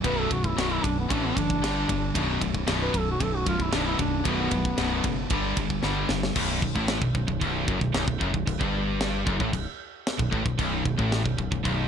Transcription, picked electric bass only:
0.04 B0
0.31 B0
0.56 B0
0.84 B0
1.11 A1
1.37 F#1
1.63 G1
1.89 G1
2.15 B0
2.41 B0
2.67 B0
2.94 B0
3.21 B0
3.47 B0
3.72 B0
3.99 B0
4.26 B0
4.51 B0
4.78 B0
5.04 F#1
5.31 G1
5.57 G1
5.83 G1
6.09 G1
6.36 B0
6.63 B0
6.75 A1
7.01 B0
7.15 B0
7.28 B0
7.42 B0
7.69 F#1
7.81 B0
7.94 B0
8.08 B0
8.21 F#1
8.34 B0
8.47 B0
8.61 G1
9.27 F#1
9.40 A1
9.53 B0
10.20 B0
10.33 A1
10.46 B0
10.59 B0
10.86 B0
10.99 A1
11.25 B0
11.39 B0
11.52 B0
11.65 B0

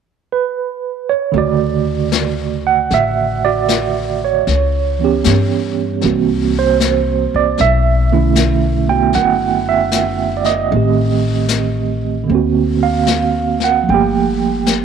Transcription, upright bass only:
1.34 D2
2.91 A1
4.47 C#2
5.26 G2
6.04 C2
7.34 C2
7.60 B1
9.16 F#1
10.72 A1
12.30 D2
13.89 G1

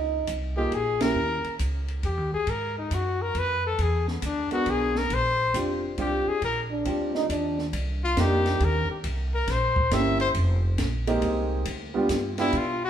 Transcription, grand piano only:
0.57 A#3 D#4 F4 G#4
1.00 A#3 C#4 E4 G4
4.51 B3 D4 G#4 A#4
5.54 C4 D4 F4 G4
5.98 C4 D4 F4 G4
6.85 C4 D4 F4 G4
8.17 A#3 C4 D4 D#4 G4
9.92 A#3 C4 C#4 E4 G4
11.07 G#3 A#3 C4 D#4 G4
11.94 G3 B3 D4 F4 G4
12.38 G3 B3 D4 F4 G4

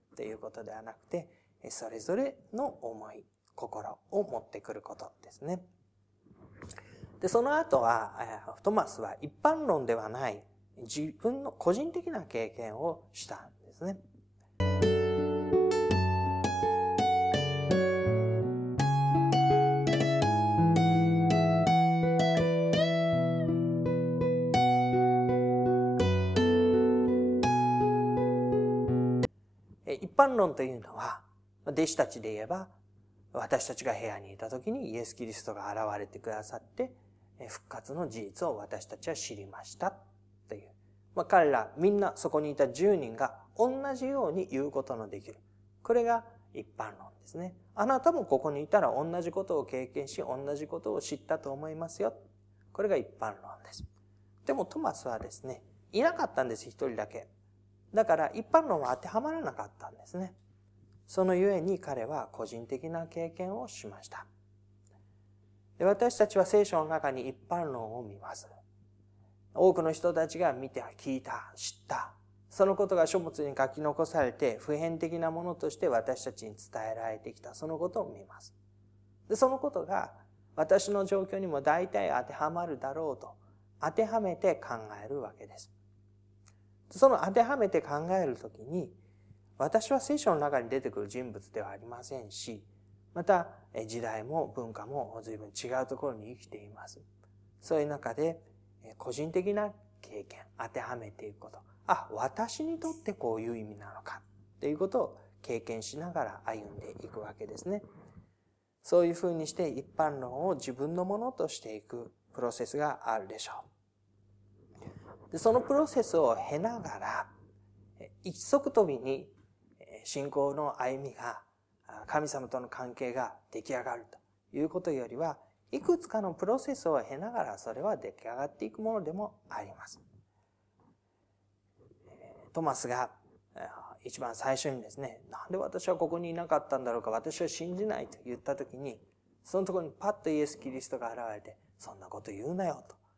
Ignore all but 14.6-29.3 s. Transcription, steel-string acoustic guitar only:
Already playing: B4
14.82 A4
15.91 A5
16.44 G#5
16.98 F#5
17.34 D5
17.71 C#5
18.79 G#5
19.32 F#5
19.87 E5
19.93 D5
20.00 E5
20.22 G#5
20.76 F#5
21.30 E5
21.67 F#5
22.19 E5
22.37 D5
22.73 E5
23.46 D5
24.54 F#5
26.00 B4
26.36 A4
27.43 G#5

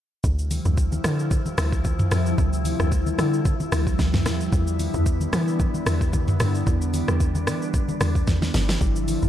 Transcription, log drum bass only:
0.24 D2
0.65 D2
1.04 D3
1.58 D2
2.11 F2
2.38 D2
2.80 D2
3.19 D3
3.72 D2
3.99 D2
4.26 E2
4.53 E2
4.94 E2
5.33 E3
5.86 E2
6.40 G2
6.67 E2
7.08 E2
7.47 E3
8.01 E2
8.28 E2
8.54 G1
8.81 G1
9.23 G1

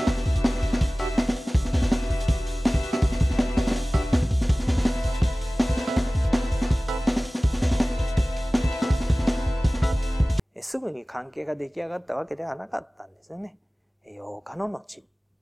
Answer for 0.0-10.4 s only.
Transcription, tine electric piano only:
0.00 D4 F#4 G4 E5
0.99 D4 F#4 G4 E5
2.93 D4 F#4 G4 E5
3.94 D4 F#4 G4 E5
5.88 C4 A4 B4 E5
6.88 C4 A4 B4 E5
8.82 C4 A4 B4 E5
9.83 C4 A4 B4 E5

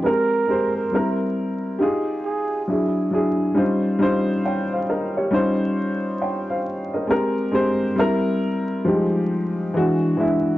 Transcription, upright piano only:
0.03 G#3 C4 G4 A#4
0.47 G#3 C4 G4 C5
0.92 G3 C4 E4 A#4
1.79 D#4 F4 G4 G#4
2.68 F#3 D4 E4 G#4
3.11 F#3 D4 E4 G#4
3.54 G3 C#4 D#4 F4 C5
3.99 G3 C#4 D#4 F4 C5
4.45 C#5 G5
4.73 C5 F5
4.89 A#4 D#5
5.17 G4 C#5
5.31 G3 C#4 D#4 F4 C5
6.22 C#5 G5
6.50 C5 F5
6.93 A#4 D#5
7.07 G#3 C4 G4 A#4
7.52 G#3 C4 G4 C5
7.96 G3 C4 E4 A#4
8.85 F3 G3 D#4 G4
8.92 G#3
9.74 E3 G#3 D4 F#4
10.17 E3 G#3 D4 E4

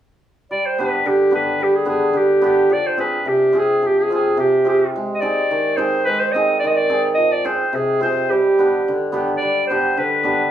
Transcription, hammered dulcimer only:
0.51 G3
0.78 B3 D4 G4
1.06 D3
1.31 B3 D4 G4
1.60 G3
1.85 B3 D4 G4
2.13 D3
2.42 B3 D4 G4
2.70 F3
2.97 C4 F4 G#4
3.25 C3
3.53 C4 F4 G#4
3.82 F3
4.10 C4 F4 G#4
4.37 C3
4.65 C4 F4 G#4
4.96 G#3
5.22 C4 D#4 G#4
5.51 D#3
5.77 C4 D#4 G#4
6.07 G#3
6.34 C4 D#4 G#4
6.64 D#3
6.89 C4 D#4 G#4
7.18 F3
7.44 C4 F4 G#4
7.73 C3
8.00 C4 F4 G#4
8.31 G3
8.58 B3 D4 G4
8.88 D3
9.12 B3 D4 G4
9.42 G3
9.70 B3 D4 G4
9.97 D3
10.23 B3 D4 G4

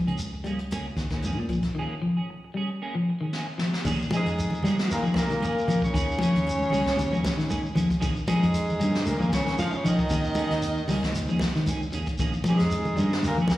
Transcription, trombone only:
4.13 G#3
4.93 A#3
5.19 A#3
5.85 C#4
8.29 G#3
9.06 A#3
9.33 C#4
9.59 F4
9.74 C#4
9.84 D#4
12.48 G#3
13.27 A#3

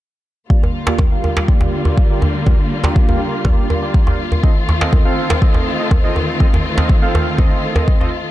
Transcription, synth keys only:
0.50 A#3 F4 G4 D5
0.88 A#3 F4 G4 D5
1.12 A#3 F4 G4 F5
1.48 A#3 F4 G4 D5
1.86 A#3 F4 G4 D5
2.10 A#3 F4 G4 D5
2.47 A#3 F4 G4 D5
2.84 A#3 F4 G4 D5
3.09 A#3 F4 G4 F5
3.45 A#3 F4 G4 D5
3.82 A#3 F4 G4 D5
4.07 A#3 F4 G4 D5
4.43 C4 F4 A4 D#5
4.81 C4 F4 A4 D#5
5.05 C4 F4 A4 F5
5.42 C4 F4 A4 D#5
5.79 C4 F4 A4 D#5
6.04 C4 F4 A4 D#5
6.40 C4 F4 A4 D#5
6.78 C4 F4 A4 D#5
7.02 C4 F4 A4 F5
7.38 C4 F4 A4 D#5
7.76 C4 F4 A4 D#5
8.00 C4 F4 A4 D#5

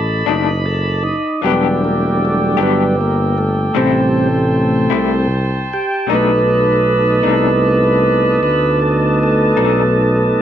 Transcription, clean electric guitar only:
0.26 B2 D#3 A3 D4
1.42 E3 B3 D4 G4
2.57 E3 B3 D4 G4
3.75 A2 G3 C4 E4
4.90 A2 G3 C4 E4
6.07 B2 A3 D4 D#4
7.23 B2 A3 D4 D#4
9.57 B2 A3 D4 D#4

